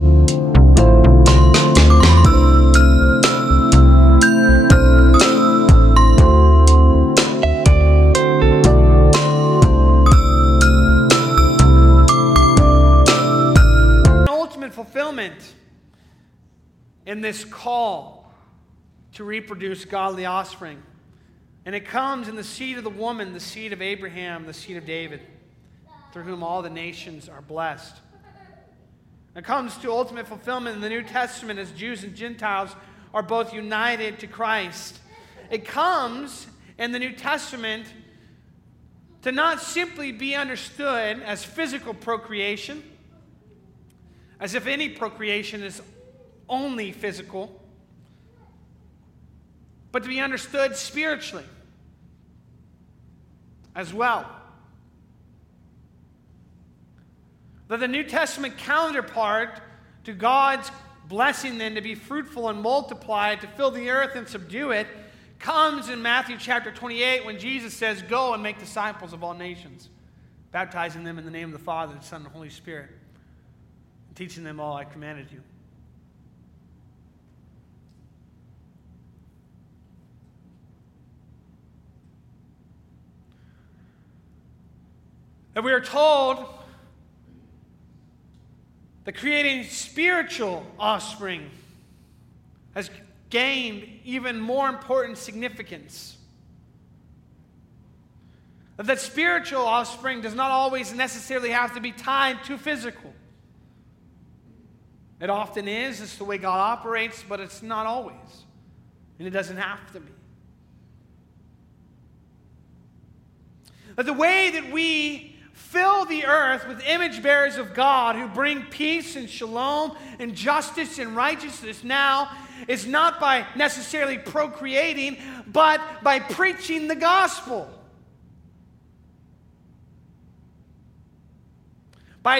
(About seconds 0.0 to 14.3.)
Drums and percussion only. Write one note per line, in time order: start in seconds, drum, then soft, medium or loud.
0.28 closed hi-hat medium
0.77 closed hi-hat medium
1.26 snare medium
1.26 closed hi-hat medium
1.54 snare medium
1.75 snare medium
1.75 closed hi-hat medium
2.03 snare loud
2.25 kick loud
2.25 closed hi-hat medium
2.74 closed hi-hat medium
3.23 snare loud
3.23 closed hi-hat medium
3.72 closed hi-hat medium
4.21 closed hi-hat medium
4.70 kick medium
4.70 closed hi-hat medium
5.20 snare loud
5.20 closed hi-hat medium
5.69 kick loud
5.69 closed hi-hat medium
6.18 kick loud
6.18 closed hi-hat medium
6.67 closed hi-hat medium
7.17 snare loud
7.17 closed hi-hat medium
7.66 kick medium
7.66 closed hi-hat medium
8.15 closed hi-hat medium
8.64 closed hi-hat medium
9.13 snare loud
9.13 closed hi-hat medium
9.62 kick loud
9.62 closed hi-hat medium
10.12 kick loud
10.12 closed hi-hat medium
10.61 closed hi-hat medium
11.10 snare loud
11.10 closed hi-hat medium
11.59 closed hi-hat medium
12.08 closed hi-hat medium
12.57 kick medium
12.57 closed hi-hat medium
13.06 snare loud
13.06 closed hi-hat medium
13.56 kick loud
13.56 closed hi-hat medium
14.05 kick loud
14.05 closed hi-hat medium